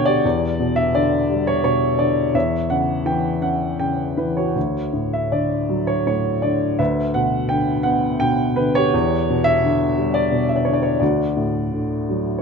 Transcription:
Already playing: D2 B2 D3 B3 B4 C#5 E5 F#5 G5
0.05 G4 D5
0.25 E2
0.59 B2
0.76 E5
0.94 D3 D5
1.30 G3
1.47 C#5
1.64 B2 C#5
1.99 D3 D5
2.34 E2 C#5 E5
2.70 C#3 F#5
3.06 E3 G5
3.42 C#4 F#5
3.79 C#3 G5
4.17 E3 B4
4.37 F#4 C#5
4.56 D2
4.93 A2
5.13 E5
5.31 D3 D5
5.69 F#3
5.87 C#5
6.07 A2 C#5
6.42 D3 D5
6.79 D2 B4 E5
7.14 B2 F#5
7.49 D3 G5
7.83 B3 F#5
8.20 B2 G5
8.56 D3 B4
8.75 G4 C#5
8.94 E2
9.29 B2
9.44 E5
9.64 D3
9.98 G3
10.14 D5
10.32 B2
10.49 E5
10.56 D5
10.65 D3 C#5
10.73 D5
10.83 C#5
11.00 D2 F#4 D5
11.37 A2
11.72 D3
12.09 F#3
12.38 C#5

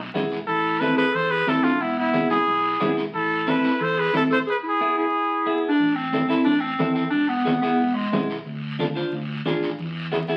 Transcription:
0.14 E1 B3 E4 G#4, high conga, low conga, short guiro
0.32 short guiro
0.47 A1 E4 A4, long guiro
0.80 C4 E4 A4 B4, high conga, short guiro
0.96 G#4 B4, short guiro
1.13 E2 A4 C5, long guiro
1.31 G#4 B4
1.47 A1 C4 E4 A4, high conga, short guiro
1.63 D4 F4, short guiro
1.80 E1 B3 E4, long guiro
1.97 B3 E4
2.13 B3 E4 G#4, high conga, short guiro
2.30 E4 G#4, low conga, short guiro
2.47 B1, long guiro
2.80 E1 B3 E4 G#4, high conga, low conga, short guiro
2.97 short guiro
3.14 A1 E4 A4, long guiro
3.47 C4 E4 A4 B4, high conga, short guiro
3.64 short guiro
3.81 E2 A4 C5, long guiro
3.98 G#4 B4
4.13 A1 C4 E4 A4, high conga, short guiro
4.30 A4 C5, short guiro
4.46 G#4 B4
4.63 E4
4.68 G#4
4.80 B3 E4 G#4
4.97 E4 G#4
5.46 B3 E4 G#4
5.69 D4
5.80 A1, high conga, long guiro
5.95 C4
6.12 C4 E4 A4, high conga, short guiro
6.29 C4 E4 A4, short guiro
6.45 A1 D4, high conga, long guiro
6.60 C4
6.79 E2 C4 E4 A4, high conga, short guiro
6.94 C4, short guiro
7.10 E1 D4, high conga, long guiro
7.28 B3
7.45 B3 E4 G#4, high conga, short guiro
7.62 B3 E4 G#4, short guiro
7.79 E1, high conga, long guiro
7.95 G#3
8.12 B1 B3 E4 G#4, high conga, low conga, short guiro
8.30 short guiro
8.46 D2, high conga, long guiro
8.79 D4 F4 A4, high conga, short guiro
8.95 D4 F4 C5, short guiro
9.12 D2, high conga, long guiro
9.45 A1 D4 F4 G#4, high conga, short guiro
9.63 short guiro
9.78 E2, high conga, long guiro
10.12 B3 E4 G#4, high conga, short guiro
10.28 B3 E4 G#4, short guiro

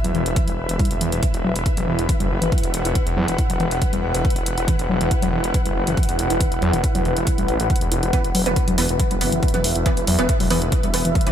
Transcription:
Already playing: E4 B4 E5
0.04 E1 F#3, closed hi-hat
0.15 E1 E3, closed hi-hat
0.26 E1, closed hi-hat
0.36 E3, kick, closed hi-hat
0.47 E1 G3, closed hi-hat
0.58 E1
0.69 E1 E3, closed hi-hat
0.79 G3, kick, closed hi-hat
0.85 closed hi-hat
0.91 E1, closed hi-hat
1.01 E1 E3, closed hi-hat
1.12 E1 E3, closed hi-hat
1.23 E3, kick, closed hi-hat
1.34 E1, closed hi-hat
1.44 E1 F#3
1.55 E1 E3, closed hi-hat
1.66 kick, closed hi-hat
1.74 E1 F#3 F#5, closed hi-hat
1.87 E1 E3
1.99 E1, closed hi-hat
2.09 E3, kick, closed hi-hat
2.20 F#1 G3, closed hi-hat
2.30 F#1
2.42 F#1 E3, closed hi-hat
2.52 E3, kick, closed hi-hat
2.58 closed hi-hat
2.63 E1, closed hi-hat
2.74 E1 E4, closed hi-hat
2.85 E1 E4, closed hi-hat
2.95 E3, kick, closed hi-hat
3.06 E1, closed hi-hat
3.17 E2 F#3
3.28 E1 E3, closed hi-hat
3.38 kick, closed hi-hat
3.50 E1 F#3, closed hi-hat
3.60 E1 E3, closed hi-hat
3.71 E1, closed hi-hat
3.81 E3, kick, closed hi-hat
3.93 E1 G3, closed hi-hat
4.03 E1
4.14 E1 E3, closed hi-hat
4.25 kick, closed hi-hat
4.30 closed hi-hat
4.36 E1, closed hi-hat
4.46 E1 E4, closed hi-hat
4.58 E1 E4, closed hi-hat
4.68 E3, kick, closed hi-hat
4.79 E1, closed hi-hat
4.89 E1 F#3
5.01 E1 E3, closed hi-hat
5.11 kick, closed hi-hat
5.22 E1 F#3, closed hi-hat
5.32 E1 E3
5.44 E1, closed hi-hat
5.54 E3, kick, closed hi-hat
5.65 F#1 G3, closed hi-hat
5.76 F#1
5.87 F#1 E3, closed hi-hat
5.97 E3, kick, closed hi-hat
6.03 closed hi-hat
6.09 E1, closed hi-hat
6.19 E1 E4, closed hi-hat
6.30 E1 E4, closed hi-hat
6.40 E3, kick, closed hi-hat
6.52 E1, closed hi-hat
6.62 E2 F#3, closed hi-hat
6.73 E1 E3, closed hi-hat
6.84 kick, closed hi-hat
6.95 E1 F#3, closed hi-hat
7.05 E1 E3, closed hi-hat
7.16 E1, closed hi-hat
7.27 E3, kick, closed hi-hat
7.38 A1 G3, closed hi-hat
7.48 A1, closed hi-hat
7.60 A1 E3, closed hi-hat
7.70 E3, kick, closed hi-hat
7.76 closed hi-hat
7.81 E1, closed hi-hat
7.92 E1 E4, closed hi-hat
8.03 E1 E4, closed hi-hat
8.13 E3 B3 B4, kick, closed hi-hat
8.24 E1, closed hi-hat
8.35 E1 F#3, open hi-hat
8.46 E1 E3 B3 B4, closed hi-hat
8.56 kick, closed hi-hat
8.64 E1 F#3 E5, closed hi-hat
8.78 E1 E3 B3 B4, open hi-hat
8.89 E1, closed hi-hat
8.99 E3, kick, closed hi-hat
9.11 F#1 G3, closed hi-hat
9.21 F#1 E3 B3 B4, open hi-hat
9.32 F#1 E3, closed hi-hat
9.43 E3, kick, closed hi-hat
9.48 closed hi-hat
9.54 E1 E3 F#3 B3 B4, closed hi-hat
9.64 E1 E4, open hi-hat
9.75 E1 E4, closed hi-hat
9.86 E3 B3 B4, kick, closed hi-hat
9.97 E1, closed hi-hat
10.07 E2 F#3, open hi-hat
10.19 E1 E3 B3 B4, closed hi-hat
10.29 kick, closed hi-hat
10.40 E1 F#3, open hi-hat
10.50 E1 E3 B3 B4, open hi-hat
10.62 E1, closed hi-hat
10.72 E3, kick, closed hi-hat
10.83 E1 G3, closed hi-hat
10.94 E1 E3 B3 B4, open hi-hat
11.05 E1 E3, closed hi-hat
11.15 kick, closed hi-hat
11.21 closed hi-hat
11.27 E1 E3 F#3 B3 B4, closed hi-hat

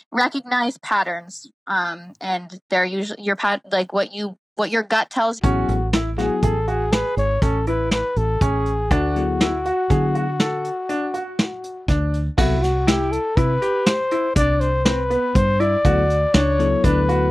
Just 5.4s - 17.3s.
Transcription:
5.44 A1 F#3 B3 C#4 E4 F#4 G#4, kick, closed hi-hat
5.69 A1, closed hi-hat
5.93 E4, snare, closed hi-hat
6.18 F#3 B3 E4 F#4 G#4, snare, closed hi-hat
6.43 A1 G#4 A4, kick, closed hi-hat
6.68 F#4 G#4, closed hi-hat
6.92 G#4 B4, snare, closed hi-hat
7.17 G#1 C#5, closed hi-hat
7.42 A1 C#4 A4, kick, closed hi-hat
7.66 E4 B4, closed hi-hat
7.91 B4, snare, closed hi-hat
8.16 A1 A4, closed hi-hat
8.41 A1 C#4 G#4, kick, closed hi-hat
8.66 closed hi-hat
8.91 D2 D4 F#4, kick, closed hi-hat
9.16 F#3 B3 E4 G#4, closed hi-hat
9.41 E4, snare, closed hi-hat
9.65 F#4, closed hi-hat
9.90 D3 F#3 B3 E4 G#4, kick, closed hi-hat
10.15 F#4, closed hi-hat
10.40 A4, snare, closed hi-hat
10.64 closed hi-hat
10.89 D4, closed hi-hat
11.14 F#4, closed hi-hat
11.39 snare, closed hi-hat
11.64 closed hi-hat
11.88 D2 D4, kick, snare, closed hi-hat
12.14 closed hi-hat
12.38 C2 F#3 B3 E4 F#4 A4, kick, crash
12.62 F#4, snare, closed hi-hat
12.87 E4 G4, snare, closed hi-hat
13.12 A4, closed hi-hat
13.36 C3 E4 B4, kick, closed hi-hat
13.62 G4, closed hi-hat
13.86 C5, snare, closed hi-hat
14.11 E4, closed hi-hat
14.36 C2 D4 D5, kick, closed hi-hat
14.60 C5, closed hi-hat
14.85 C4 B4, snare, closed hi-hat
15.10 B3, closed hi-hat
15.35 G2 C5, kick, closed hi-hat
15.60 E4 D5, closed hi-hat
15.85 D2 F#3 B3 E4 F#4 A4, kick, closed hi-hat
16.10 closed hi-hat
16.34 C#2 D4 C#5, snare, closed hi-hat
16.59 F#3 B3 E4 A4, closed hi-hat
16.84 D2 D4 B4, kick, closed hi-hat
17.09 F#4, closed hi-hat

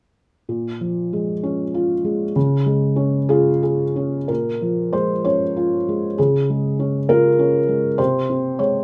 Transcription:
0.49 A#2
0.81 F3
1.13 G#3
1.43 C#4
1.74 F4
2.04 G#3
2.36 C#3
2.66 G#3
2.96 C#4
3.29 F4 G#4
3.63 G#4
3.96 C#4
4.28 A#2 A#4
4.62 F3
4.93 G#3 C5
5.25 C#4 C#5
5.56 F4
5.88 G#3
6.18 C#3 G#4
6.50 G#3
6.79 C#4
7.09 F4 A#4
7.39 C#4
7.69 G#3
7.98 C3 C5
8.30 C4
8.59 G#3 C#5

